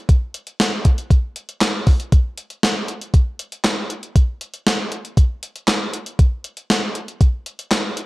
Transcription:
0.09 kick, closed hi-hat
0.34 closed hi-hat
0.47 closed hi-hat
0.60 snare, closed hi-hat
0.85 kick, closed hi-hat
0.98 closed hi-hat
1.10 kick, closed hi-hat
1.36 closed hi-hat
1.49 closed hi-hat
1.61 snare, clap, closed hi-hat
1.87 kick, open hi-hat
2.00 closed hi-hat
2.12 kick, closed hi-hat
2.38 closed hi-hat
2.50 closed hi-hat
2.63 snare, closed hi-hat
2.88 closed hi-hat
3.01 closed hi-hat
3.14 kick, closed hi-hat
3.39 closed hi-hat
3.52 closed hi-hat
3.64 snare, clap, closed hi-hat
3.90 closed hi-hat
4.03 closed hi-hat
4.16 kick, closed hi-hat
4.41 closed hi-hat
4.54 closed hi-hat
4.67 snare, closed hi-hat
4.92 closed hi-hat
5.05 closed hi-hat
5.17 kick, closed hi-hat
5.43 closed hi-hat
5.56 closed hi-hat
5.68 snare, clap, closed hi-hat
5.93 closed hi-hat
6.06 closed hi-hat
6.19 kick, closed hi-hat
6.44 closed hi-hat
6.57 closed hi-hat
6.70 snare, closed hi-hat
6.95 closed hi-hat
7.08 closed hi-hat
7.21 kick, closed hi-hat
7.46 closed hi-hat
7.59 closed hi-hat
7.71 snare, clap, closed hi-hat
7.97 closed hi-hat

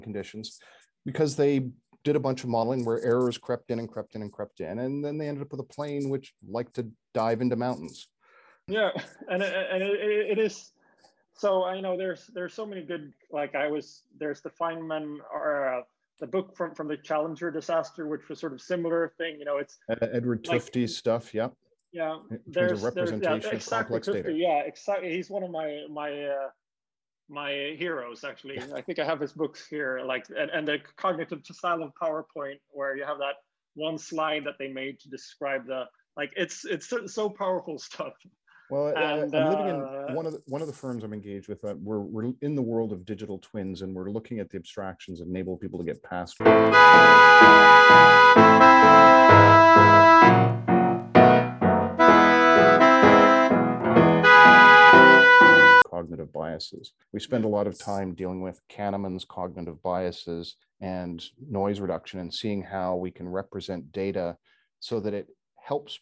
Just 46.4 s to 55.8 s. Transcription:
46.45 A1 A2 E3 A3 C4 A4
46.71 G#4 B4
46.93 E1 E2 E3 A3 C4 A4
47.41 E2 E3 G#3 B3 G#4
47.89 B1 B2 E3 G#3 B3 G#4
48.36 A1 A2 E3 A3 C4 E4 A4
48.59 C4 E4
48.82 E1 E2 E3 A3 C4 A4
49.28 G#1 G#2 E3 G#3 B3 G#4
49.75 G#1 G#2 E3 G#3 B3 G#4
50.21 A#1 A#2 C#3 F#3 A#3 F#4
50.68 A#1 A#2 C#3 F#3 A#3 F#4
51.15 B1 B2 D#3 A3 B3 F#4
51.61 F#1 F#2 D#3 A3 B3 F#4
51.99 B3 E4
52.08 E2 E3 G#3 B3 G#4
52.56 B1 B2 E3 G#3 B3 G#4
52.79 C4 E4
53.02 E2 E3 G#3 B3 G#4
53.50 B1 B2 E3 G#3 B3 G#4
53.80 C#2 D2
53.90 D#2
53.96 E2 E3 G#3 B3 G#4
54.23 G#4 B4
54.44 B1 B2 E3 G#3 B3 G#4
54.92 C2 C3 E3 G3 C4 G4
55.41 G1 G2 E3 G3 C4 G4

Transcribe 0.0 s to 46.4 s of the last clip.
conditions because they did a bunch of modeling where errors crept in and crept in and crept in, and then they ended up with a plane which liked to dive into mountains. Yeah, and and it, it is so I know there's there's so many good like I was there's the Feynman or uh, the book from from the Challenger disaster, which was sort of similar thing. You know, it's uh, Edward like, Tufte's stuff. Yep. Yeah, there's, representation there's, yeah, exactly, Tufte, Yeah, exactly. He's one of my my uh, my heroes actually. I think I have his books here, like and, and the cognitive style of PowerPoint, where you have that one slide that they made to describe the like it's it's so powerful stuff. Well, and, I'm living in uh, one of the, one of the firms I'm engaged with. Uh, we're we're in the world of digital twins, and we're looking at the abstractions that enable people to get past